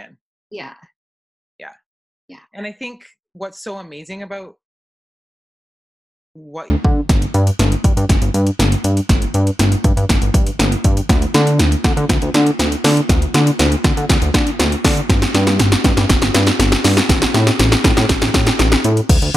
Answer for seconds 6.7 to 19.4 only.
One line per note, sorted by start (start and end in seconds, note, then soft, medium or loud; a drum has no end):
6.84 7.01 D3 medium
6.84 kick medium
7.09 7.26 G1 loud
7.09 kick loud
7.09 snare medium
7.09 closed hi-hat medium
7.22 closed hi-hat medium
7.34 7.51 G2 loud
7.34 closed hi-hat medium
7.47 closed hi-hat medium
7.59 7.76 G1 loud
7.59 snare medium
7.59 closed hi-hat loud
7.72 closed hi-hat soft
7.84 7.93 G2 loud
7.84 kick loud
7.84 closed hi-hat medium
7.97 8.05 G2 loud
7.97 closed hi-hat medium
8.09 8.18 G1 loud
8.09 kick medium
8.09 snare medium
8.09 closed hi-hat medium
8.22 8.30 G1 medium
8.22 closed hi-hat soft
8.34 8.51 G2 medium
8.34 closed hi-hat medium
8.47 closed hi-hat medium
8.59 8.76 G1 loud
8.59 snare medium
8.59 closed hi-hat medium
8.72 closed hi-hat medium
8.84 9.01 G2 medium
8.84 closed hi-hat medium
8.97 closed hi-hat medium
9.09 9.26 G1 loud
9.09 kick loud
9.09 snare medium
9.09 closed hi-hat medium
9.22 closed hi-hat medium
9.34 9.51 G2 loud
9.34 closed hi-hat medium
9.47 closed hi-hat medium
9.59 9.76 G1 loud
9.59 snare medium
9.59 closed hi-hat loud
9.72 closed hi-hat medium
9.84 9.93 G2 loud
9.84 kick medium
9.84 closed hi-hat medium
9.97 10.05 G2 loud
9.97 closed hi-hat medium
10.09 10.18 G1 loud
10.09 kick medium
10.09 snare medium
10.09 closed hi-hat medium
10.22 10.30 G1 loud
10.22 closed hi-hat soft
10.34 10.51 G2 loud
10.34 kick medium
10.34 closed hi-hat medium
10.47 closed hi-hat medium
10.59 10.76 G1 loud
10.59 snare medium
10.59 closed hi-hat medium
10.72 closed hi-hat medium
10.84 11.01 G2 loud
10.84 kick medium
10.84 closed hi-hat medium
10.97 closed hi-hat medium
11.09 11.26 D2 loud
11.09 kick loud
11.09 snare medium
11.09 closed hi-hat medium
11.22 closed hi-hat medium
11.34 11.61 D3 loud
11.34 snare medium
11.34 closed hi-hat medium
11.47 closed hi-hat medium
11.59 11.76 D2 medium
11.59 snare medium
11.59 closed hi-hat loud
11.72 closed hi-hat medium
11.84 11.93 D3 loud
11.84 kick loud
11.84 snare medium
11.84 closed hi-hat medium
11.97 12.05 D3 loud
11.97 closed hi-hat medium
12.09 12.18 D2 loud
12.09 kick medium
12.09 snare medium
12.09 closed hi-hat medium
12.22 12.30 D2 loud
12.22 closed hi-hat medium
12.34 12.51 D3 loud
12.34 snare medium
12.34 closed hi-hat medium
12.47 closed hi-hat medium
12.59 12.76 D2 loud
12.59 snare medium
12.59 closed hi-hat medium
12.72 closed hi-hat medium
12.84 13.01 D3 loud
12.84 snare medium
12.84 open hi-hat medium
12.97 closed hi-hat medium
13.09 13.26 D2 loud
13.09 kick loud
13.09 snare medium
13.09 closed hi-hat loud
13.22 closed hi-hat medium
13.34 13.51 D3 loud
13.34 snare loud
13.34 closed hi-hat medium
13.47 closed hi-hat medium
13.59 13.76 D2 loud
13.59 snare loud
13.59 closed hi-hat loud
13.72 closed hi-hat medium
13.84 13.93 D3 loud
13.84 kick medium
13.84 snare medium
13.84 closed hi-hat medium
13.97 14.05 D3 loud
13.97 closed hi-hat medium
14.09 14.18 D2 loud
14.09 kick medium
14.09 snare loud
14.09 closed hi-hat medium
14.22 14.30 D2 loud
14.22 closed hi-hat medium
14.34 14.50 D3 medium
14.34 kick medium
14.34 snare medium
14.34 closed hi-hat medium
14.47 closed hi-hat medium
14.59 14.76 D2 loud
14.59 snare loud
14.59 closed hi-hat medium
14.72 closed hi-hat medium
14.84 15.01 D3 medium
14.84 kick medium
14.84 snare loud
14.84 open hi-hat medium
14.97 closed hi-hat soft
15.09 15.26 G1 loud
15.09 kick loud
15.09 snare medium
15.09 closed hi-hat loud
15.22 snare loud
15.22 closed hi-hat soft
15.34 15.61 G2 loud
15.34 snare loud
15.34 closed hi-hat medium
15.47 snare loud
15.47 closed hi-hat medium
15.59 15.76 G1 loud
15.59 snare loud
15.59 closed hi-hat loud
15.72 snare loud
15.72 closed hi-hat medium
15.84 15.93 G2 loud
15.84 kick loud
15.84 snare loud
15.84 closed hi-hat medium
15.97 16.05 G2 loud
15.97 snare loud
15.97 closed hi-hat medium
16.09 16.18 G1 loud
16.09 kick medium
16.09 snare loud
16.09 closed hi-hat medium
16.22 16.30 G1 medium
16.22 snare loud
16.22 closed hi-hat medium
16.34 16.51 G2 loud
16.34 snare loud
16.34 closed hi-hat medium
16.47 snare loud
16.47 closed hi-hat medium
16.59 16.76 G1 loud
16.59 snare loud
16.59 closed hi-hat medium
16.72 snare loud
16.72 closed hi-hat medium
16.84 17.01 G2 loud
16.84 snare loud
16.84 open hi-hat medium
16.97 snare loud
16.97 closed hi-hat medium
17.09 17.26 A1 loud
17.09 kick loud
17.09 snare loud
17.09 closed hi-hat loud
17.22 snare loud
17.22 closed hi-hat medium
17.34 17.51 A2 loud
17.34 snare loud
17.34 closed hi-hat medium
17.47 snare loud
17.47 closed hi-hat medium
17.59 17.76 A1 loud
17.59 snare loud
17.59 closed hi-hat loud
17.72 snare loud
17.72 closed hi-hat medium
17.84 17.93 A2 loud
17.84 kick loud
17.84 snare loud
17.84 closed hi-hat medium
17.97 18.05 A2 loud
17.97 snare loud
17.97 closed hi-hat medium
18.09 18.18 A1 loud
18.09 kick medium
18.09 snare loud
18.09 closed hi-hat medium
18.22 18.30 A1 loud
18.22 snare loud
18.22 closed hi-hat medium
18.34 18.50 A2 loud
18.34 kick medium
18.34 snare loud
18.34 closed hi-hat medium
18.46 snare loud
18.46 closed hi-hat medium
18.59 18.76 A1 loud
18.59 snare loud
18.59 closed hi-hat medium
18.72 snare loud
18.72 closed hi-hat medium
18.84 19.01 A2 loud
18.84 closed hi-hat medium
18.97 closed hi-hat medium
19.09 19.18 D2 loud
19.09 kick loud
19.09 closed hi-hat loud
19.09 crash loud
19.22 19.30 D2 loud
19.22 closed hi-hat medium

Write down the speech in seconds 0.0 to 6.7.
in. yeah Yeah. Yeah. And I think what's so amazing about what